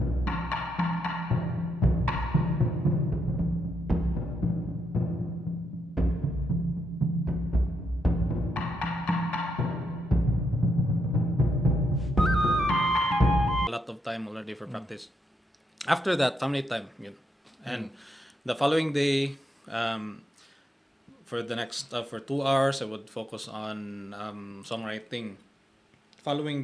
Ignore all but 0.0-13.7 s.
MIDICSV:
0, 0, Header, 1, 3, 480
1, 0, Start_track
1, 0, Tempo, 517688
1, 1694, Time_signature, 4, 2, 24, 8
1, 12676, End_track
2, 0, Start_track
2, 0, Title_t, "Piccolo"
2, 0, Program_c, 0, 72
2, 11293, Note_on_c, 0, 87, 99
2, 11369, Note_on_c, 0, 91, 78
2, 11383, Note_off_c, 0, 87, 0
2, 11444, Note_on_c, 0, 87, 99
2, 11458, Note_off_c, 0, 91, 0
2, 11674, Note_on_c, 0, 86, 91
2, 11688, Note_off_c, 0, 87, 0
2, 11773, Note_on_c, 0, 84, 97
2, 11787, Note_off_c, 0, 86, 0
2, 12162, Note_on_c, 0, 80, 74
2, 12175, Note_off_c, 0, 84, 0
2, 12248, Note_off_c, 0, 80, 0
2, 12253, Note_on_c, 0, 80, 72
2, 12499, Note_on_c, 0, 84, 83
2, 12513, Note_off_c, 0, 80, 0
2, 12676, Note_off_c, 0, 84, 0
2, 12676, End_track
3, 0, Start_track
3, 0, Title_t, "Taiko and cinematic ensemble drums"
3, 11, Note_on_c, 9, 45, 93
3, 11, Note_on_c, 9, 48, 52
3, 103, Note_off_c, 9, 45, 0
3, 104, Note_off_c, 9, 48, 0
3, 155, Note_on_c, 9, 48, 27
3, 247, Note_off_c, 9, 48, 0
3, 251, Note_on_c, 9, 48, 71
3, 256, Note_on_c, 9, 37, 72
3, 344, Note_off_c, 9, 48, 0
3, 348, Note_off_c, 9, 37, 0
3, 486, Note_on_c, 9, 37, 81
3, 578, Note_off_c, 9, 37, 0
3, 638, Note_on_c, 9, 48, 24
3, 729, Note_off_c, 9, 48, 0
3, 729, Note_on_c, 9, 48, 75
3, 733, Note_on_c, 9, 37, 70
3, 822, Note_off_c, 9, 48, 0
3, 826, Note_off_c, 9, 37, 0
3, 879, Note_on_c, 9, 48, 23
3, 972, Note_off_c, 9, 48, 0
3, 974, Note_on_c, 9, 48, 58
3, 975, Note_on_c, 9, 37, 68
3, 1067, Note_off_c, 9, 48, 0
3, 1068, Note_off_c, 9, 37, 0
3, 1208, Note_on_c, 9, 48, 67
3, 1216, Note_on_c, 9, 45, 105
3, 1300, Note_off_c, 9, 48, 0
3, 1308, Note_off_c, 9, 45, 0
3, 1354, Note_on_c, 9, 48, 22
3, 1447, Note_off_c, 9, 48, 0
3, 1455, Note_on_c, 9, 48, 54
3, 1548, Note_off_c, 9, 48, 0
3, 1603, Note_on_c, 9, 48, 23
3, 1688, Note_off_c, 9, 48, 0
3, 1688, Note_on_c, 9, 45, 96
3, 1688, Note_on_c, 9, 48, 73
3, 1690, Note_on_c, 9, 47, 97
3, 1695, Note_on_c, 9, 41, 86
3, 1781, Note_off_c, 9, 45, 0
3, 1781, Note_off_c, 9, 48, 0
3, 1783, Note_off_c, 9, 47, 0
3, 1788, Note_off_c, 9, 41, 0
3, 1836, Note_on_c, 9, 48, 21
3, 1928, Note_on_c, 9, 37, 71
3, 1929, Note_off_c, 9, 48, 0
3, 1930, Note_off_c, 9, 37, 0
3, 1930, Note_on_c, 9, 37, 80
3, 1934, Note_on_c, 9, 48, 55
3, 2023, Note_off_c, 9, 37, 0
3, 2026, Note_off_c, 9, 48, 0
3, 2077, Note_on_c, 9, 48, 24
3, 2170, Note_off_c, 9, 48, 0
3, 2171, Note_on_c, 9, 48, 66
3, 2175, Note_on_c, 9, 45, 92
3, 2175, Note_on_c, 9, 47, 99
3, 2263, Note_off_c, 9, 48, 0
3, 2267, Note_off_c, 9, 45, 0
3, 2267, Note_off_c, 9, 47, 0
3, 2316, Note_on_c, 9, 48, 23
3, 2409, Note_off_c, 9, 48, 0
3, 2411, Note_on_c, 9, 48, 59
3, 2413, Note_on_c, 9, 47, 85
3, 2417, Note_on_c, 9, 45, 92
3, 2504, Note_off_c, 9, 48, 0
3, 2505, Note_off_c, 9, 47, 0
3, 2509, Note_off_c, 9, 45, 0
3, 2560, Note_on_c, 9, 48, 25
3, 2649, Note_on_c, 9, 47, 110
3, 2653, Note_off_c, 9, 48, 0
3, 2655, Note_on_c, 9, 45, 95
3, 2660, Note_on_c, 9, 48, 79
3, 2742, Note_off_c, 9, 47, 0
3, 2747, Note_off_c, 9, 45, 0
3, 2752, Note_off_c, 9, 48, 0
3, 2803, Note_on_c, 9, 48, 23
3, 2892, Note_on_c, 9, 41, 72
3, 2895, Note_off_c, 9, 48, 0
3, 2904, Note_on_c, 9, 48, 53
3, 2985, Note_off_c, 9, 41, 0
3, 2997, Note_off_c, 9, 48, 0
3, 3037, Note_on_c, 9, 47, 64
3, 3041, Note_on_c, 9, 45, 70
3, 3047, Note_on_c, 9, 48, 51
3, 3130, Note_off_c, 9, 47, 0
3, 3134, Note_off_c, 9, 45, 0
3, 3138, Note_on_c, 9, 41, 66
3, 3140, Note_off_c, 9, 48, 0
3, 3146, Note_on_c, 9, 48, 74
3, 3231, Note_off_c, 9, 41, 0
3, 3238, Note_off_c, 9, 48, 0
3, 3286, Note_on_c, 9, 48, 20
3, 3379, Note_off_c, 9, 48, 0
3, 3381, Note_on_c, 9, 48, 57
3, 3474, Note_off_c, 9, 48, 0
3, 3534, Note_on_c, 9, 48, 23
3, 3617, Note_on_c, 9, 41, 94
3, 3626, Note_off_c, 9, 48, 0
3, 3631, Note_on_c, 9, 48, 65
3, 3710, Note_off_c, 9, 41, 0
3, 3724, Note_off_c, 9, 48, 0
3, 3779, Note_on_c, 9, 48, 22
3, 3861, Note_on_c, 9, 45, 92
3, 3872, Note_off_c, 9, 48, 0
3, 3954, Note_off_c, 9, 45, 0
3, 4015, Note_on_c, 9, 48, 22
3, 4102, Note_on_c, 9, 45, 79
3, 4107, Note_off_c, 9, 48, 0
3, 4107, Note_on_c, 9, 48, 76
3, 4194, Note_off_c, 9, 45, 0
3, 4199, Note_off_c, 9, 48, 0
3, 4252, Note_on_c, 9, 48, 24
3, 4343, Note_off_c, 9, 48, 0
3, 4343, Note_on_c, 9, 48, 57
3, 4436, Note_off_c, 9, 48, 0
3, 4489, Note_on_c, 9, 48, 24
3, 4582, Note_off_c, 9, 48, 0
3, 4587, Note_on_c, 9, 48, 74
3, 4588, Note_on_c, 9, 45, 92
3, 4680, Note_off_c, 9, 48, 0
3, 4681, Note_off_c, 9, 45, 0
3, 4732, Note_on_c, 9, 48, 20
3, 4824, Note_off_c, 9, 48, 0
3, 4828, Note_on_c, 9, 48, 57
3, 4920, Note_off_c, 9, 48, 0
3, 5069, Note_on_c, 9, 48, 67
3, 5162, Note_off_c, 9, 48, 0
3, 5220, Note_on_c, 9, 48, 23
3, 5313, Note_off_c, 9, 48, 0
3, 5314, Note_on_c, 9, 48, 51
3, 5407, Note_off_c, 9, 48, 0
3, 5457, Note_on_c, 9, 48, 27
3, 5544, Note_on_c, 9, 41, 97
3, 5550, Note_off_c, 9, 48, 0
3, 5553, Note_on_c, 9, 48, 80
3, 5637, Note_off_c, 9, 41, 0
3, 5645, Note_off_c, 9, 48, 0
3, 5698, Note_on_c, 9, 48, 25
3, 5781, Note_on_c, 9, 47, 90
3, 5790, Note_off_c, 9, 48, 0
3, 5790, Note_on_c, 9, 48, 49
3, 5874, Note_off_c, 9, 47, 0
3, 5882, Note_off_c, 9, 48, 0
3, 5929, Note_on_c, 9, 48, 26
3, 6022, Note_off_c, 9, 48, 0
3, 6022, Note_on_c, 9, 47, 88
3, 6027, Note_on_c, 9, 48, 70
3, 6115, Note_off_c, 9, 47, 0
3, 6120, Note_off_c, 9, 48, 0
3, 6173, Note_on_c, 9, 48, 24
3, 6266, Note_off_c, 9, 48, 0
3, 6273, Note_on_c, 9, 48, 58
3, 6365, Note_off_c, 9, 48, 0
3, 6418, Note_on_c, 9, 48, 25
3, 6499, Note_on_c, 9, 47, 97
3, 6511, Note_off_c, 9, 48, 0
3, 6511, Note_on_c, 9, 48, 72
3, 6591, Note_off_c, 9, 47, 0
3, 6604, Note_off_c, 9, 48, 0
3, 6656, Note_on_c, 9, 48, 23
3, 6743, Note_on_c, 9, 41, 84
3, 6749, Note_off_c, 9, 48, 0
3, 6754, Note_on_c, 9, 48, 58
3, 6835, Note_off_c, 9, 41, 0
3, 6846, Note_off_c, 9, 48, 0
3, 6981, Note_on_c, 9, 41, 81
3, 6992, Note_on_c, 9, 48, 70
3, 7074, Note_off_c, 9, 41, 0
3, 7085, Note_off_c, 9, 48, 0
3, 7139, Note_on_c, 9, 48, 24
3, 7227, Note_off_c, 9, 48, 0
3, 7227, Note_on_c, 9, 48, 54
3, 7320, Note_off_c, 9, 48, 0
3, 7369, Note_on_c, 9, 48, 26
3, 7462, Note_off_c, 9, 48, 0
3, 7463, Note_on_c, 9, 41, 102
3, 7466, Note_on_c, 9, 45, 70
3, 7470, Note_on_c, 9, 48, 80
3, 7555, Note_off_c, 9, 41, 0
3, 7559, Note_off_c, 9, 45, 0
3, 7562, Note_off_c, 9, 48, 0
3, 7605, Note_on_c, 9, 45, 61
3, 7620, Note_on_c, 9, 48, 23
3, 7698, Note_off_c, 9, 45, 0
3, 7699, Note_on_c, 9, 45, 98
3, 7711, Note_off_c, 9, 48, 0
3, 7711, Note_on_c, 9, 48, 52
3, 7792, Note_off_c, 9, 45, 0
3, 7804, Note_off_c, 9, 48, 0
3, 7860, Note_on_c, 9, 48, 28
3, 7939, Note_on_c, 9, 37, 63
3, 7948, Note_off_c, 9, 48, 0
3, 7948, Note_on_c, 9, 48, 72
3, 8032, Note_off_c, 9, 37, 0
3, 8040, Note_off_c, 9, 48, 0
3, 8098, Note_on_c, 9, 48, 25
3, 8174, Note_on_c, 9, 37, 75
3, 8190, Note_off_c, 9, 48, 0
3, 8191, Note_on_c, 9, 48, 52
3, 8266, Note_off_c, 9, 37, 0
3, 8283, Note_off_c, 9, 48, 0
3, 8332, Note_on_c, 9, 48, 23
3, 8422, Note_on_c, 9, 37, 72
3, 8425, Note_off_c, 9, 48, 0
3, 8426, Note_on_c, 9, 48, 79
3, 8515, Note_off_c, 9, 37, 0
3, 8519, Note_off_c, 9, 48, 0
3, 8575, Note_on_c, 9, 48, 19
3, 8654, Note_on_c, 9, 37, 77
3, 8665, Note_off_c, 9, 48, 0
3, 8665, Note_on_c, 9, 48, 52
3, 8747, Note_off_c, 9, 37, 0
3, 8758, Note_off_c, 9, 48, 0
3, 8888, Note_on_c, 9, 45, 108
3, 8901, Note_on_c, 9, 48, 68
3, 8981, Note_off_c, 9, 45, 0
3, 8993, Note_off_c, 9, 48, 0
3, 9046, Note_on_c, 9, 48, 20
3, 9139, Note_off_c, 9, 48, 0
3, 9143, Note_on_c, 9, 48, 47
3, 9236, Note_off_c, 9, 48, 0
3, 9289, Note_on_c, 9, 48, 21
3, 9372, Note_on_c, 9, 45, 69
3, 9375, Note_on_c, 9, 47, 71
3, 9379, Note_on_c, 9, 41, 85
3, 9380, Note_off_c, 9, 48, 0
3, 9380, Note_on_c, 9, 48, 69
3, 9465, Note_off_c, 9, 45, 0
3, 9467, Note_off_c, 9, 47, 0
3, 9471, Note_off_c, 9, 41, 0
3, 9473, Note_off_c, 9, 48, 0
3, 9518, Note_on_c, 9, 47, 70
3, 9522, Note_on_c, 9, 45, 71
3, 9524, Note_on_c, 9, 48, 21
3, 9611, Note_off_c, 9, 47, 0
3, 9615, Note_off_c, 9, 45, 0
3, 9615, Note_off_c, 9, 48, 0
3, 9615, Note_on_c, 9, 48, 43
3, 9708, Note_off_c, 9, 48, 0
3, 9760, Note_on_c, 9, 47, 69
3, 9762, Note_on_c, 9, 45, 62
3, 9853, Note_off_c, 9, 47, 0
3, 9854, Note_off_c, 9, 45, 0
3, 9854, Note_on_c, 9, 45, 66
3, 9854, Note_on_c, 9, 47, 68
3, 9860, Note_on_c, 9, 48, 68
3, 9947, Note_off_c, 9, 45, 0
3, 9947, Note_off_c, 9, 47, 0
3, 9953, Note_off_c, 9, 48, 0
3, 9996, Note_on_c, 9, 47, 67
3, 10002, Note_on_c, 9, 45, 66
3, 10008, Note_on_c, 9, 48, 22
3, 10089, Note_off_c, 9, 47, 0
3, 10092, Note_on_c, 9, 47, 68
3, 10094, Note_off_c, 9, 45, 0
3, 10099, Note_on_c, 9, 45, 71
3, 10101, Note_off_c, 9, 48, 0
3, 10102, Note_on_c, 9, 48, 58
3, 10184, Note_off_c, 9, 47, 0
3, 10191, Note_off_c, 9, 45, 0
3, 10195, Note_off_c, 9, 48, 0
3, 10234, Note_on_c, 9, 47, 73
3, 10235, Note_on_c, 9, 45, 73
3, 10244, Note_on_c, 9, 48, 23
3, 10327, Note_off_c, 9, 47, 0
3, 10328, Note_off_c, 9, 45, 0
3, 10329, Note_on_c, 9, 47, 99
3, 10333, Note_on_c, 9, 45, 96
3, 10337, Note_off_c, 9, 48, 0
3, 10339, Note_on_c, 9, 48, 73
3, 10422, Note_off_c, 9, 47, 0
3, 10426, Note_off_c, 9, 45, 0
3, 10432, Note_off_c, 9, 48, 0
3, 10484, Note_on_c, 9, 48, 20
3, 10567, Note_on_c, 9, 45, 98
3, 10568, Note_on_c, 9, 47, 102
3, 10576, Note_off_c, 9, 48, 0
3, 10576, Note_on_c, 9, 48, 53
3, 10579, Note_on_c, 9, 41, 71
3, 10660, Note_off_c, 9, 45, 0
3, 10661, Note_off_c, 9, 47, 0
3, 10668, Note_off_c, 9, 48, 0
3, 10672, Note_off_c, 9, 41, 0
3, 10715, Note_on_c, 9, 48, 51
3, 10804, Note_on_c, 9, 47, 106
3, 10808, Note_off_c, 9, 48, 0
3, 10808, Note_on_c, 9, 45, 101
3, 10811, Note_on_c, 9, 48, 68
3, 10815, Note_on_c, 9, 41, 66
3, 10897, Note_off_c, 9, 47, 0
3, 10901, Note_off_c, 9, 45, 0
3, 10903, Note_off_c, 9, 48, 0
3, 10907, Note_off_c, 9, 41, 0
3, 10959, Note_on_c, 9, 48, 23
3, 11049, Note_on_c, 9, 45, 64
3, 11050, Note_off_c, 9, 48, 0
3, 11050, Note_on_c, 9, 48, 56
3, 11051, Note_on_c, 9, 47, 66
3, 11142, Note_off_c, 9, 45, 0
3, 11142, Note_off_c, 9, 48, 0
3, 11144, Note_off_c, 9, 47, 0
3, 11194, Note_on_c, 9, 48, 23
3, 11287, Note_off_c, 9, 48, 0
3, 11287, Note_on_c, 9, 45, 92
3, 11289, Note_on_c, 9, 41, 102
3, 11290, Note_on_c, 9, 48, 76
3, 11380, Note_off_c, 9, 45, 0
3, 11382, Note_off_c, 9, 41, 0
3, 11383, Note_off_c, 9, 48, 0
3, 11535, Note_on_c, 9, 45, 106
3, 11628, Note_off_c, 9, 45, 0
3, 11771, Note_on_c, 9, 37, 69
3, 11771, Note_on_c, 9, 48, 79
3, 11863, Note_off_c, 9, 37, 0
3, 11864, Note_off_c, 9, 48, 0
3, 12013, Note_on_c, 9, 37, 69
3, 12106, Note_off_c, 9, 37, 0
3, 12152, Note_on_c, 9, 48, 60
3, 12240, Note_off_c, 9, 48, 0
3, 12240, Note_on_c, 9, 48, 78
3, 12250, Note_on_c, 9, 41, 118
3, 12252, Note_on_c, 9, 45, 90
3, 12333, Note_off_c, 9, 48, 0
3, 12343, Note_off_c, 9, 41, 0
3, 12345, Note_off_c, 9, 45, 0
3, 12622, Note_on_c, 9, 48, 55
3, 12676, Note_off_c, 9, 48, 0
3, 12676, End_track
0, 0, End_of_file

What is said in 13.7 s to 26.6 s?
lot of time already for practice. After that, family time. Yun. And the following day, um, for the next uh, for two hours, I would focus on um, songwriting. Following